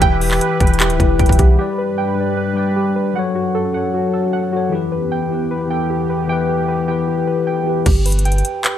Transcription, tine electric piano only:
Already playing: G4 B4
0.00 E3 E4 G4
0.05 B4
0.67 E3 E4 G4
0.73 B4
0.98 E3 E4 G4
1.03 B4
1.19 E5
1.39 F#5
1.56 G3 G4 B4
1.61 D5
2.15 G3 G4 B4
2.20 D5
2.54 G3 G4 B4
2.59 D5
3.13 F#3 F#4 A4
3.19 C#5
3.71 F#3 F#4 A4
3.77 C#5
4.51 F#3 F#4 A4
4.56 C#5
4.69 E3 E4 G4
4.75 B4
5.28 E3 E4 G4
5.34 B4
5.67 E3 E4 G4
5.73 A4
6.27 E3 E4 G4
6.32 B4
6.85 E3 E4 G4
6.91 B4
7.64 E3 E4 G4
7.69 B4

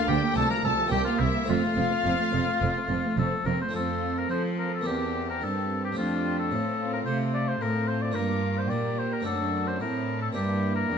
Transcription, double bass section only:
0.08 D2
0.36 C2
0.64 C2
0.91 C2
1.20 C2
1.49 F1
1.77 F1
2.05 F1
2.33 F1
2.62 F1
2.90 F1
3.18 F1
3.46 F1

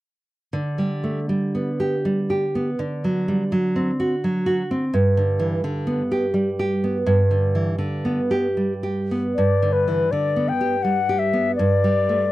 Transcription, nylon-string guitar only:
0.53 D3
0.78 G3
1.04 A3
1.29 G3
1.55 B3
1.80 G4
2.05 G3
2.30 G4
2.55 B3
2.79 D3
3.04 F#3
3.28 G3
3.52 F#3
3.76 C4
4.00 F#4
4.24 F#3
4.46 F#4
4.71 C4
4.94 G2
5.17 D3
5.39 E3
5.64 D3
5.87 B3
6.12 G4
6.34 G3
6.59 G4
6.84 B3
7.06 G2
7.31 D3
7.55 E3
7.78 D3
8.05 B3
8.31 G4
8.57 G3
8.83 G4
9.11 B3
9.38 G2
9.62 D3
9.88 E3
10.12 D3
10.36 B3
10.61 G4
10.84 G3
11.09 G4
11.33 B3
11.59 G2
11.84 G3
12.09 A3

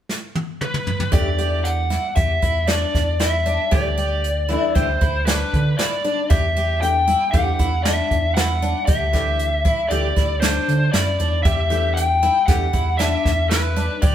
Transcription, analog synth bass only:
1.13 E2
2.17 E2
2.43 E2
2.95 E2
3.72 D2
4.76 D2
5.02 D2
5.54 D3
6.31 E2
7.34 E2
7.60 E2
8.11 E2
8.88 D2
9.91 D2
10.17 D2
10.68 D3
10.94 F#2
11.19 E2
11.45 E2
12.48 E2
12.74 E2
13.26 E2
14.03 D2

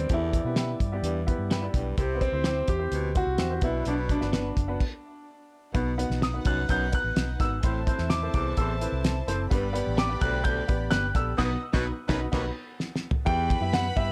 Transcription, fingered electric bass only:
0.10 E2
0.44 B2
0.80 G2
1.02 E2
1.38 G2
1.74 B1
1.98 C2
2.32 D2
2.68 E2
2.92 D2
3.27 C2
3.38 E2
3.62 B1
3.86 B1
4.22 G1
4.57 F#1
5.74 B1
6.10 B1
6.45 C2
6.69 B1
7.04 A1
7.16 B1
7.39 G#1
7.63 A1
7.99 E2
8.34 C2
8.57 A1
8.92 C2
9.27 F#1
9.51 G1
9.87 A1
10.21 B1
10.69 A1
10.91 G1
11.15 A#1
11.38 B1
11.74 B1
12.09 B1
12.33 B1
13.27 E2
13.61 F#2
13.97 G2

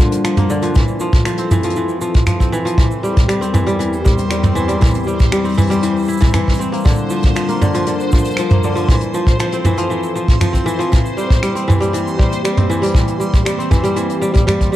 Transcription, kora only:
Already playing: D3 A#3
0.00 F3
0.24 F3
0.37 A#3
0.50 D3
0.62 F3
0.75 E3
1.01 F3
1.26 F3
1.38 C4
1.51 E3
1.64 F3
1.76 E3
2.01 F3
2.27 F3
2.40 C4
2.52 E3
2.65 F3
2.78 E3
3.03 G3
3.28 G3
3.41 C4
3.54 E3
3.67 G3
3.79 E3
4.04 G3
4.31 G3
4.43 C4
4.55 E3
4.68 G3
4.81 E3
5.07 G3
5.32 G3
5.44 C4
5.57 E3
5.70 G3
5.83 E3
6.08 E4
6.21 E3
6.34 E3
6.59 C4
6.72 A#3
6.85 D3
7.10 F3
7.35 F3
7.49 A#3
7.61 D3
7.74 F3
7.87 D3
8.13 F3
8.39 F3
8.51 A#3
8.64 D3
8.75 F3
8.90 E3
9.14 F3
9.39 F3
9.53 C4
9.66 E3
9.78 F3
9.90 E3
10.15 F3
10.41 F3
10.53 C4
10.66 E3
10.79 F3
10.92 E3
11.17 G3
11.43 G3
11.55 C4
11.68 E3
11.80 G3
11.93 E3
12.19 G3
12.44 G3
12.57 C4
12.70 E3
12.82 G3
12.95 E3
13.20 G3
13.45 G3
13.58 C4
13.71 E3
13.84 G3
13.96 E3
14.21 G3
14.34 G3
14.47 G3
14.72 G3

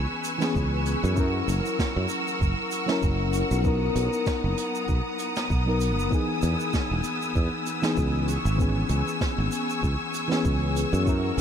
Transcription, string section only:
Already playing: B4 G#5 C#6 E6
1.18 A#4 F#5 E6
3.64 B3 A#5 D#6
6.12 G#5 E6
8.29 G#5 C#6
11.06 A#4 F#5

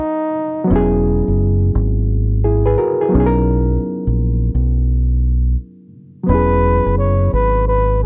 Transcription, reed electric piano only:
Already playing: F#3 B3 A#4
0.64 F#3 B3
0.70 C#4 E4
0.76 G#4
2.44 E4 G#4
2.66 G#4 B4
2.78 F#4 A#4
3.01 E4 G#4
3.09 F#3 B3
3.14 C#4 D#4
3.20 G#4
3.26 A#4
6.23 F#3 B3
6.29 C#4 E4
6.34 G#4

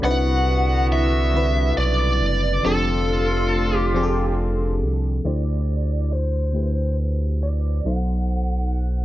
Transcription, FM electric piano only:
0.02 C3 C4 D4 D#4 B4
0.11 E4
1.34 D3 C4 D4 E4 B4
2.63 F3 C4 D4 G4 A4
3.94 F3 C4 D4 G4 G#4
4.03 A4
5.24 D3 A3 E4 G4 C5
6.53 D3 A3 E4 G4 B4
6.62 C5
7.84 B2 F#3 D#4 A4 C5

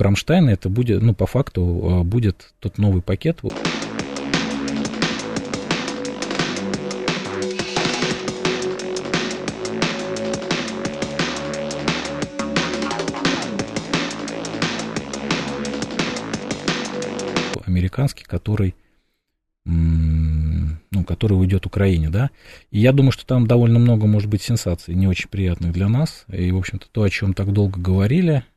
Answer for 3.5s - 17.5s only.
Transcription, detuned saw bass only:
Already playing: A1
3.99 C#2
4.85 B1
5.19 A1
5.36 G1
6.74 G1
7.25 G2
8.11 F#1
9.48 A1
10.34 G1
10.68 F#1
10.85 D2
13.59 A1
14.96 C#2
15.82 B1
16.16 A1
16.34 G1

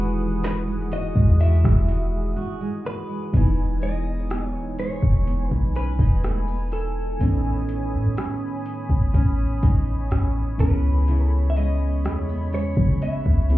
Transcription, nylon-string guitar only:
Already playing: E3 G#3 D#4 F#4
0.43 F#4
0.67 G#3
0.92 F#4
1.16 G#3
1.40 E3 F#4
1.64 G#3
1.88 F#4
2.36 F#4
2.61 G#3
2.85 F#4
3.09 G#3
3.33 E3 D#4
3.82 G#3
4.30 B3
4.79 G#3
5.27 B3
5.75 C#4
5.99 D#4
6.23 A3
6.47 B3
7.20 A2 D#4
8.17 C#4
9.14 C#4
9.62 D#4
10.11 C#4
10.59 C#3
11.08 C#3 E4
11.56 G#3
12.05 A3
12.29 B3
12.53 G#3
13.02 B3
13.50 E4

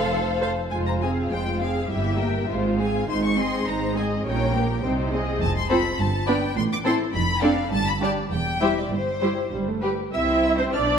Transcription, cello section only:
Already playing: F2
0.72 F2
1.32 F2
1.91 G2
2.49 G#2
3.09 G#2
3.67 G#2
4.26 A#2
4.84 C3
5.42 F2
5.99 G2
6.57 A2
7.14 F2
7.72 G2
8.30 E2
8.91 G2
9.53 G2
10.13 E4
10.57 C4
10.72 D4

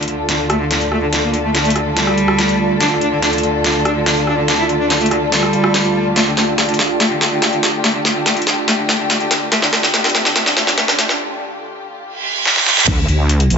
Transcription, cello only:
0.08 D3
0.29 D3
0.39 D3
0.50 A3
0.60 D3
0.71 D3
0.81 D3
0.92 A3
1.02 D3
1.13 D3
1.23 A#3
1.34 D3
1.44 A3
1.55 D3
1.65 A3
1.76 D3
1.86 D3
1.97 G3
2.81 D4
2.91 D3
3.01 D4
3.12 D3
3.22 D4
3.33 D3
3.43 D3
3.64 D3
3.75 D3
3.85 D4
3.96 D3
4.06 D3
4.17 D3
4.27 D4
4.38 D3
4.48 D3
4.59 E4
4.69 D3
4.80 D4
4.90 D3
5.01 A3
5.11 D3
5.22 D3
5.32 G3
6.16 A3
6.27 D3
6.37 A3
6.48 D3
6.58 A3
6.69 D3
6.79 D3
7.00 A3
7.11 D3
7.21 A3
7.32 D3
7.42 A3
7.53 D3
7.63 D3
7.84 A3
7.95 D3
8.05 A3
8.16 D3
8.26 A3
8.37 D3
8.47 D3
8.68 A3
8.79 D3
8.89 A3
9.00 D3
9.10 A3
9.21 D3
9.31 D3
9.52 A3
9.62 D3
9.73 A3
9.83 D3
9.94 A3
10.04 D3
10.15 A3
10.25 D3
10.36 A3
10.46 D3
10.57 A3
10.67 D3
10.78 A3
10.88 D3
10.99 A3
11.09 D3

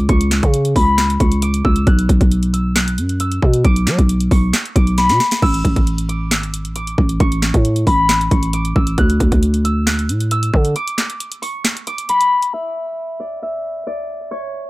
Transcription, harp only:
Already playing: D6 E6
0.09 C#6
0.76 B5
1.20 C#6
1.42 D6
1.65 E6
1.87 F#6
2.53 E6
2.76 F#6
3.20 E6
3.64 D6
4.31 C#6
4.76 D6
4.98 B5
5.42 E6
6.09 D6
6.31 E6
6.76 D6
7.20 C#6
7.87 B5
8.31 C#6
8.54 D6
8.76 E6
8.98 F#6
9.65 E6
9.87 F#6
10.31 E6
10.76 D6
11.42 C#6
11.87 D6
12.09 B5
12.54 E5
13.20 D5
13.43 E5
13.87 D5
14.31 C#5

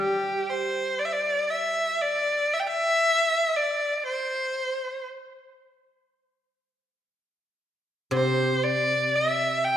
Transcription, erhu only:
0.00 G4
0.50 C5
0.99 D5
1.05 E5
1.13 D5
1.50 E5
2.02 D5
2.54 E5
2.60 G5
2.67 E5
3.56 D5
4.07 C5
8.14 C5
8.64 D5
9.15 E5
9.65 G5

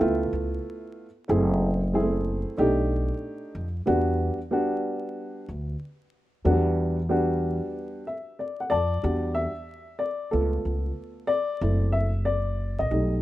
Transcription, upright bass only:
0.01 C#2
0.33 C#2
1.29 F#1
2.58 B1
3.55 F2
3.87 E2
5.49 D2
6.45 E2
8.71 F2
9.04 E2
10.33 C#2
10.65 C#2
11.61 F#1
12.80 A1
12.91 B1

